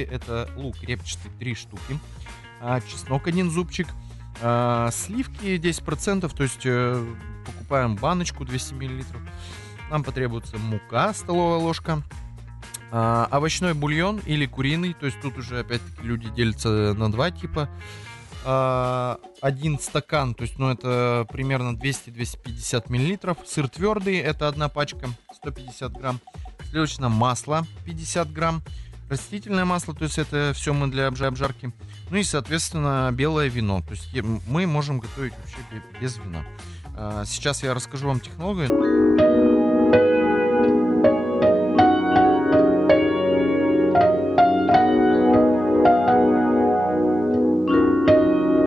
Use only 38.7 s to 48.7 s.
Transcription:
Already playing: C4 C#4 D#4 F4 G#4 A#4 C#5
38.79 F#3 B3 D#4 F#4 G#4
38.84 G#4 A#4
39.16 A#3 D#4 F#4 D#5
39.20 B3 G#4 B4
39.93 B4
41.04 C#5
41.42 D#5
41.75 C#4 D#4 F4 A#4 F#5
41.80 F#4 A#4
42.12 C#4 D#4 F#5
42.16 F#4 G4
42.24 G#4
42.52 D#5
42.89 C#5
43.95 F5
44.01 D#5
44.38 F5
44.69 B3 F5
44.73 B3 D#4 F#4 G#4 F#5
44.78 A#4
45.09 B3 D#4 F#4
45.13 G#4 B4
45.34 D#5
45.85 F5
46.08 F#5
47.68 C#4 D#4 F4 A#4
47.72 F#4 A#4
48.05 C#4 D#4 F4 D#5
48.09 F#4 A#4

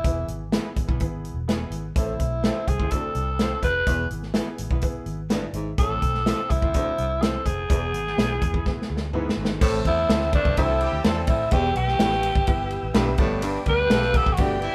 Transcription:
Already playing: E4
0.04 E1 E3 B3 E4 G#4 B4, kick, closed hi-hat
0.28 G#1, closed hi-hat
0.52 B3 E4 G#4 B4, snare, closed hi-hat
0.76 A1, kick, closed hi-hat
0.88 B1 B3 E4 G#4 B4, kick
1.00 G#1 B3 E4 G#4 B4, kick, closed hi-hat
1.25 closed hi-hat
1.34 E1
1.48 B3 E4 G#4 B4, snare, closed hi-hat
1.70 G#1, closed hi-hat
1.96 A1 A2 C4 E4 A4 B4, kick, closed hi-hat
2.03 C5
2.20 B1, kick, closed hi-hat
2.43 C4 E4 A4 C5, snare, closed hi-hat
2.68 C2 G#4, kick, closed hi-hat
2.79 D2 C4 E4 A4 C5, kick
2.91 D2 C4 E4 A4 D5, kick, closed hi-hat
3.03 muted fingered electric bass stroke
3.15 C2, closed hi-hat
3.39 C4 E4 A4 C5, snare, closed hi-hat
3.62 F1 B4, kick, closed hi-hat
3.87 E1 E2 E3 B3 E4 G#4 B4, kick, closed hi-hat
4.11 G#1, closed hi-hat
4.23 snare
4.34 B3 E4 G#4 B4, snare, closed hi-hat
4.58 A1, closed hi-hat
4.71 B1 B3 E4 G#4 B4, kick
4.81 B3 E4 G#4 B4, kick, closed hi-hat
4.95 muted fingered electric bass stroke
5.06 G#1, closed hi-hat
5.30 G2 B3 E4 G#4 B4 D5, snare, closed hi-hat
5.53 G#1 G#2 E5, closed hi-hat
5.78 A1 A2 C4 E4 A4 C5, kick, closed hi-hat
6.02 B1, kick, closed hi-hat
6.15 snare
6.26 C4 E4 A4 C5, snare, closed hi-hat
6.50 C2 E4, kick, closed hi-hat
6.62 D2 C4 E4 A4 C5, kick
6.74 D2 C4 E4 A4 C5, kick, closed hi-hat
6.87 muted fingered electric bass stroke
6.98 C2, closed hi-hat
7.21 C4 E4 A4 C5, snare, closed hi-hat
7.45 F1 G#4, kick, closed hi-hat
7.69 E1 E2 E3 B3 E4 G#4 A4, kick, closed hi-hat
7.77 B4
7.94 G#1, closed hi-hat
8.07 snare
8.17 B1 B3 E4 G#4 B4, snare, closed hi-hat
8.42 E2, kick, closed hi-hat
8.53 B3 E4 G#4 B4, kick
8.65 B3 E4 G#4 B4, kick, snare
8.77 muted fingered electric bass stroke
8.82 snare
8.90 D2
8.97 snare
9.13 G#2 B3 E4 G#4 B4, mid tom
9.29 snare
9.37 G#1 G#2
9.45 snare
9.60 A1 A2 C4 E4 A4 C5 E5 A5 E6, kick, crash
9.85 E2 A3 C4 E4 C5, kick, ride
10.09 D2 E3 A3 C4 E4 A4 C5 E5, snare, ride
10.21 snare
10.32 C3 E3 A3 D4 E4, kick, ride
10.45 C2, kick
10.57 C2 D2 E3 A3 C4 E4 A4 C5 G5, kick, ride
10.80 G3 E4 G4, ride
10.92 D2
11.04 E2 E3 A3 C4 E4 A4 C5 D5, snare, ride
11.27 A2 E4, kick, ride
11.51 E1 E2 E3 B3 E4 F#4 G4 B4 E5 G5 E6, kick, ride
11.59 G4
11.76 B1 G4, ride
11.88 snare
11.99 A1 B3 E4 G4 B4 E5, snare, ride
12.11 snare
12.23 ride
12.35 G1, kick
12.47 G1 B3 E4 G4 B4 E5, kick, ride
12.70 ride
12.83 A1
12.94 B1 G2 B3 E4 G4 B4 E5 D6, snare, ride
13.18 G1 G2 A2 B3 D4 G4 B4 D5 D6, kick, ride
13.42 G2, ride
13.66 D2 G3 B3 D4 B4, kick, ride
13.90 B1 A3 B3 D4 F4 G4 A4 B4 E5, snare, ride
13.96 F5
14.02 snare
14.13 D3 G3 B3 G4 A4, kick, ride
14.26 A1, kick
14.33 F#4
14.37 G1 D2 D3 G3 B3 D4 G4 B4 D5, kick, ride
14.61 E3 C4 E4, ride

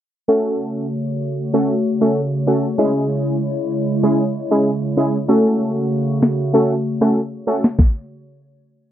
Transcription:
0.28 C#3 A3 C#4 F#4 A4 C#5
1.53 A3 C#4 F#4 A4
2.01 A3 C#4 F#4 A4
2.47 A3 C#4 F#4 A4
2.78 G#3 C#4 E4 G#4
4.03 G#3 C#4 E4 G#4
4.51 G#3 C#4 E4 G#4
4.97 G#3 C#4 E4 G#4
5.28 C#3 A3 C#4 F#4 A4
6.22 snare
6.53 A3 C#4 F#4 A4
7.01 A3 C#4 F#4 A4, cross-stick
7.47 A3 C#4 F#4 A4
7.64 snare
7.79 kick, snare

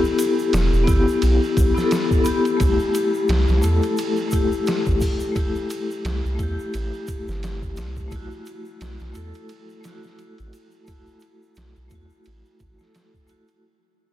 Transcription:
Already playing: B3 E4 G4 A4
0.04 shaker
0.19 ride, shaker
0.39 shaker
0.53 E1, snare, ride, shaker
0.72 E1, shaker
0.83 B3 E4, ride
0.88 G1 G4, kick, shaker
1.08 shaker
1.22 B1, ride, shaker
1.43 shaker
1.57 B1, kick, ride, shaker
1.74 B3 E4 A4, snare, shaker
1.91 snare, ride, shaker
2.11 kick, shaker
2.24 B3 E4 G4, ride, shaker
2.45 ride, shaker
2.57 C2 A3 E4, kick, ride, shaker
2.65 G4
2.79 shaker
2.95 ride, shaker
3.14 shaker
3.28 C2, snare, ride, shaker
3.48 C2, snare, shaker
3.61 E2 A3 E4 A4, ride, shaker
3.82 ride, shaker
3.97 ride, shaker
4.16 shaker
4.28 A3, shaker
4.32 E4 G4, kick, ride
4.52 shaker
4.67 snare, ride, shaker
4.86 A1, kick, shaker
5.01 kick, open hi-hat, shaker
5.20 shaker
5.32 A3
5.36 E4 G4, kick, ride, shaker
5.55 shaker
5.70 ride, shaker
5.91 shaker
6.04 C2, snare, ride, shaker
6.25 C2, shaker
6.35 E2 A3 E4, kick, ride
6.39 G4, shaker
6.59 shaker
6.74 A1, ride, shaker
6.93 shaker
7.07 kick, ride, shaker
7.28 G1, snare, shaker
7.43 snare, ride, shaker
7.62 kick, shaker
7.77 C2, snare, ride, shaker
7.96 kick, shaker
8.08 B1 A3 E4, kick, shaker
8.12 F#4, ride
8.31 shaker
8.46 ride, shaker
8.65 shaker
8.81 B1, snare, ride, shaker
8.99 B1, snare, shaker
9.13 E2 A3 E4, ride, shaker
9.17 A4
9.34 ride, shaker
9.49 ride, shaker
9.69 shaker
9.81 A3 E4, ride, shaker
9.85 F#4, snare
10.03 snare, shaker
10.19 ride, shaker
10.38 A1, ride, shaker
10.53 ride, shaker
10.71 shaker
10.84 A3 E4, kick, ride, shaker
10.92 F#4
11.06 shaker
11.20 ride, shaker
11.42 shaker
11.55 B1, snare, ride, shaker
11.76 B1, shaker
11.88 E2 A3 E4, kick, ride, shaker
11.95 F#4
12.10 shaker
12.24 A1, ride, shaker
12.45 shaker
12.60 A1, kick, ride, shaker
12.78 A3 E4 A4, snare, shaker
12.95 snare, ride, shaker
13.14 kick, shaker
13.27 A3 E4 F#4, ride, shaker
13.48 ride, shaker

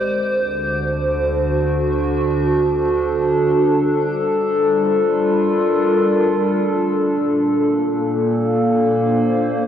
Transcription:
Already playing: C5 D5 D6
0.01 D2 D3
0.26 D4
0.33 F#4
1.60 A4
3.58 G3
4.39 F4
5.16 A#4
7.10 A#2
7.25 A#3
8.69 C5

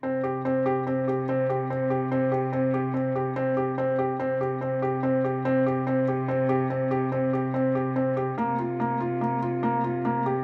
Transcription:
0.03 C3 C4
0.24 G4
0.45 C4
0.66 G4
0.87 C4
1.08 G4
1.29 C4
1.50 G4
1.70 C4
1.90 G4
2.12 C4
2.32 G4
2.53 C4
2.74 G4
2.94 C4
3.15 G4
3.36 C4
3.57 G4
3.78 C4
3.98 G4
4.20 C3 C4
4.41 G4
4.61 C4
4.82 G4
5.03 C4
5.24 G4
5.45 C4
5.66 G4
5.87 C4
6.08 G4
6.28 C4
6.49 G4
6.70 C4
6.91 G4
7.12 C4
7.33 G4
7.54 C4
7.75 G4
7.96 C4
8.17 G4
8.38 C3 A#3
8.59 F4
8.80 A#3
9.00 F4
9.21 A#3
9.42 F4
9.63 A#3
9.84 F4
10.05 A#3
10.26 G4

